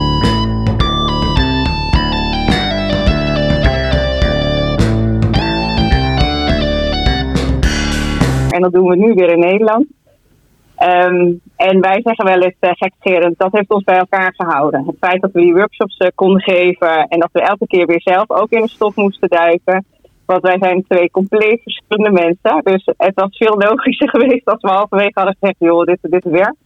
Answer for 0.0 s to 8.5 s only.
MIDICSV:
0, 0, Header, 1, 5, 480
1, 0, Start_track
1, 0, Tempo, 568720
1, 679, Time_signature, 4, 2, 24, 8
1, 7184, End_track
2, 0, Start_track
2, 0, Title_t, "Lead electric guitar"
2, 0, Program_c, 0, 29
2, 0, Note_on_c, 0, 83, 95
2, 357, Note_off_c, 0, 83, 0
2, 682, Note_on_c, 0, 86, 99
2, 917, Note_off_c, 0, 86, 0
2, 920, Note_on_c, 0, 83, 102
2, 1149, Note_off_c, 0, 83, 0
2, 1152, Note_on_c, 0, 81, 96
2, 1379, Note_off_c, 0, 81, 0
2, 1402, Note_on_c, 0, 81, 91
2, 1648, Note_off_c, 0, 81, 0
2, 1654, Note_on_c, 0, 83, 100
2, 1793, Note_off_c, 0, 83, 0
2, 1797, Note_on_c, 0, 81, 91
2, 1962, Note_off_c, 0, 81, 0
2, 1966, Note_on_c, 0, 79, 97
2, 2121, Note_off_c, 0, 79, 0
2, 2121, Note_on_c, 0, 78, 94
2, 2285, Note_off_c, 0, 78, 0
2, 2285, Note_on_c, 0, 76, 94
2, 2441, Note_off_c, 0, 76, 0
2, 2445, Note_on_c, 0, 74, 93
2, 2597, Note_off_c, 0, 74, 0
2, 2600, Note_on_c, 0, 76, 92
2, 2838, Note_off_c, 0, 76, 0
2, 2841, Note_on_c, 0, 74, 83
2, 3063, Note_off_c, 0, 74, 0
2, 3071, Note_on_c, 0, 76, 86
2, 3297, Note_off_c, 0, 76, 0
2, 3309, Note_on_c, 0, 74, 85
2, 3999, Note_off_c, 0, 74, 0
2, 4510, Note_on_c, 0, 81, 100
2, 4875, Note_off_c, 0, 81, 0
2, 4878, Note_on_c, 0, 79, 101
2, 5213, Note_off_c, 0, 79, 0
2, 5217, Note_on_c, 0, 78, 100
2, 5471, Note_on_c, 0, 76, 88
2, 5474, Note_off_c, 0, 78, 0
2, 5582, Note_off_c, 0, 76, 0
2, 5586, Note_on_c, 0, 74, 87
2, 5839, Note_off_c, 0, 74, 0
2, 5846, Note_on_c, 0, 78, 79
2, 6065, Note_off_c, 0, 78, 0
2, 7184, End_track
3, 0, Start_track
3, 0, Title_t, "Clean electric guitar"
3, 0, Program_c, 1, 27
3, 0, Note_on_c, 1, 38, 105
3, 175, Note_off_c, 1, 38, 0
3, 179, Note_on_c, 1, 45, 95
3, 662, Note_off_c, 1, 45, 0
3, 669, Note_on_c, 1, 38, 98
3, 1146, Note_off_c, 1, 38, 0
3, 1155, Note_on_c, 1, 48, 93
3, 1390, Note_off_c, 1, 48, 0
3, 1642, Note_on_c, 1, 38, 113
3, 2121, Note_off_c, 1, 38, 0
3, 2121, Note_on_c, 1, 43, 92
3, 2592, Note_off_c, 1, 43, 0
3, 2602, Note_on_c, 1, 38, 113
3, 3084, Note_off_c, 1, 38, 0
3, 3084, Note_on_c, 1, 48, 99
3, 3554, Note_off_c, 1, 48, 0
3, 3567, Note_on_c, 1, 38, 104
3, 4029, Note_off_c, 1, 38, 0
3, 4032, Note_on_c, 1, 45, 96
3, 4505, Note_off_c, 1, 45, 0
3, 4515, Note_on_c, 1, 45, 110
3, 4982, Note_off_c, 1, 45, 0
3, 4986, Note_on_c, 1, 48, 105
3, 5223, Note_on_c, 1, 50, 102
3, 5224, Note_off_c, 1, 48, 0
3, 5463, Note_off_c, 1, 50, 0
3, 5466, Note_on_c, 1, 38, 103
3, 5944, Note_off_c, 1, 38, 0
3, 5963, Note_on_c, 1, 48, 102
3, 6433, Note_off_c, 1, 48, 0
3, 6436, Note_on_c, 1, 38, 102
3, 6909, Note_off_c, 1, 38, 0
3, 6924, Note_on_c, 1, 48, 104
3, 7184, Note_off_c, 1, 48, 0
3, 7184, End_track
4, 0, Start_track
4, 0, Title_t, "Fingered electric bass"
4, 0, Program_c, 2, 33
4, 0, Note_on_c, 2, 26, 91
4, 167, Note_off_c, 2, 26, 0
4, 193, Note_on_c, 2, 33, 93
4, 642, Note_off_c, 2, 33, 0
4, 676, Note_on_c, 2, 26, 97
4, 1123, Note_off_c, 2, 26, 0
4, 1160, Note_on_c, 2, 36, 101
4, 1382, Note_off_c, 2, 36, 0
4, 1394, Note_on_c, 2, 26, 85
4, 1619, Note_off_c, 2, 26, 0
4, 1632, Note_on_c, 2, 26, 93
4, 2081, Note_off_c, 2, 26, 0
4, 2120, Note_on_c, 2, 31, 101
4, 2565, Note_off_c, 2, 31, 0
4, 2595, Note_on_c, 2, 26, 97
4, 3043, Note_off_c, 2, 26, 0
4, 3076, Note_on_c, 2, 36, 94
4, 3523, Note_off_c, 2, 36, 0
4, 3562, Note_on_c, 2, 26, 102
4, 4006, Note_off_c, 2, 26, 0
4, 4041, Note_on_c, 2, 33, 96
4, 4486, Note_off_c, 2, 33, 0
4, 4525, Note_on_c, 2, 33, 100
4, 4967, Note_off_c, 2, 33, 0
4, 4996, Note_on_c, 2, 36, 96
4, 5219, Note_off_c, 2, 36, 0
4, 5239, Note_on_c, 2, 38, 100
4, 5461, Note_off_c, 2, 38, 0
4, 5473, Note_on_c, 2, 26, 92
4, 5921, Note_off_c, 2, 26, 0
4, 5961, Note_on_c, 2, 36, 98
4, 6406, Note_off_c, 2, 36, 0
4, 6443, Note_on_c, 2, 26, 95
4, 6887, Note_off_c, 2, 26, 0
4, 6924, Note_on_c, 2, 36, 100
4, 7184, Note_off_c, 2, 36, 0
4, 7184, End_track
5, 0, Start_track
5, 0, Title_t, "Drums"
5, 199, Note_on_c, 9, 43, 88
5, 200, Note_on_c, 9, 38, 78
5, 283, Note_off_c, 9, 43, 0
5, 285, Note_off_c, 9, 38, 0
5, 562, Note_on_c, 9, 47, 77
5, 647, Note_off_c, 9, 47, 0
5, 677, Note_on_c, 9, 36, 106
5, 678, Note_on_c, 9, 43, 84
5, 761, Note_off_c, 9, 36, 0
5, 762, Note_off_c, 9, 43, 0
5, 1033, Note_on_c, 9, 43, 84
5, 1117, Note_off_c, 9, 43, 0
5, 1158, Note_on_c, 9, 36, 105
5, 1159, Note_on_c, 9, 47, 81
5, 1242, Note_off_c, 9, 36, 0
5, 1244, Note_off_c, 9, 47, 0
5, 1398, Note_on_c, 9, 43, 89
5, 1482, Note_off_c, 9, 43, 0
5, 1630, Note_on_c, 9, 43, 87
5, 1634, Note_on_c, 9, 36, 106
5, 1715, Note_off_c, 9, 43, 0
5, 1718, Note_off_c, 9, 36, 0
5, 2109, Note_on_c, 9, 43, 86
5, 2111, Note_on_c, 9, 38, 82
5, 2194, Note_off_c, 9, 43, 0
5, 2195, Note_off_c, 9, 38, 0
5, 2471, Note_on_c, 9, 47, 84
5, 2555, Note_off_c, 9, 47, 0
5, 2587, Note_on_c, 9, 43, 87
5, 2594, Note_on_c, 9, 36, 112
5, 2671, Note_off_c, 9, 43, 0
5, 2679, Note_off_c, 9, 36, 0
5, 2956, Note_on_c, 9, 43, 88
5, 3040, Note_off_c, 9, 43, 0
5, 3077, Note_on_c, 9, 36, 97
5, 3078, Note_on_c, 9, 47, 81
5, 3161, Note_off_c, 9, 36, 0
5, 3162, Note_off_c, 9, 47, 0
5, 3317, Note_on_c, 9, 43, 91
5, 3401, Note_off_c, 9, 43, 0
5, 3560, Note_on_c, 9, 36, 111
5, 3565, Note_on_c, 9, 43, 88
5, 3644, Note_off_c, 9, 36, 0
5, 3649, Note_off_c, 9, 43, 0
5, 4045, Note_on_c, 9, 43, 87
5, 4046, Note_on_c, 9, 38, 81
5, 4129, Note_off_c, 9, 43, 0
5, 4131, Note_off_c, 9, 38, 0
5, 4409, Note_on_c, 9, 47, 81
5, 4494, Note_off_c, 9, 47, 0
5, 4521, Note_on_c, 9, 36, 116
5, 4523, Note_on_c, 9, 43, 92
5, 4605, Note_off_c, 9, 36, 0
5, 4607, Note_off_c, 9, 43, 0
5, 4875, Note_on_c, 9, 43, 82
5, 4959, Note_off_c, 9, 43, 0
5, 4999, Note_on_c, 9, 36, 108
5, 5083, Note_off_c, 9, 36, 0
5, 5239, Note_on_c, 9, 36, 114
5, 5240, Note_on_c, 9, 43, 94
5, 5324, Note_off_c, 9, 36, 0
5, 5325, Note_off_c, 9, 43, 0
5, 5481, Note_on_c, 9, 43, 93
5, 5566, Note_off_c, 9, 43, 0
5, 5961, Note_on_c, 9, 36, 106
5, 5964, Note_on_c, 9, 43, 89
5, 6045, Note_off_c, 9, 36, 0
5, 6048, Note_off_c, 9, 43, 0
5, 6205, Note_on_c, 9, 38, 65
5, 6289, Note_off_c, 9, 38, 0
5, 6321, Note_on_c, 9, 43, 81
5, 6406, Note_off_c, 9, 43, 0
5, 6441, Note_on_c, 9, 36, 103
5, 6442, Note_on_c, 9, 49, 119
5, 6525, Note_off_c, 9, 36, 0
5, 6527, Note_off_c, 9, 49, 0
5, 6682, Note_on_c, 9, 46, 60
5, 6767, Note_off_c, 9, 46, 0
5, 6930, Note_on_c, 9, 46, 78
5, 6932, Note_on_c, 9, 38, 107
5, 7015, Note_off_c, 9, 46, 0
5, 7016, Note_off_c, 9, 38, 0
5, 7184, End_track
0, 0, End_of_file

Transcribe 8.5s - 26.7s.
En dat doen we nu weer in Nederland. Um, en wij zeggen wel eens uh, dat heeft ons bij elkaar gehouden. Het feit dat we die workshops uh, konden geven en dat we elke keer weer zelf ook in de stof moesten duiken. Want wij zijn twee compleet verschillende mensen. Dus het was veel logischer geweest als we halverwege hadden gezegd, joh, dit, dit werkt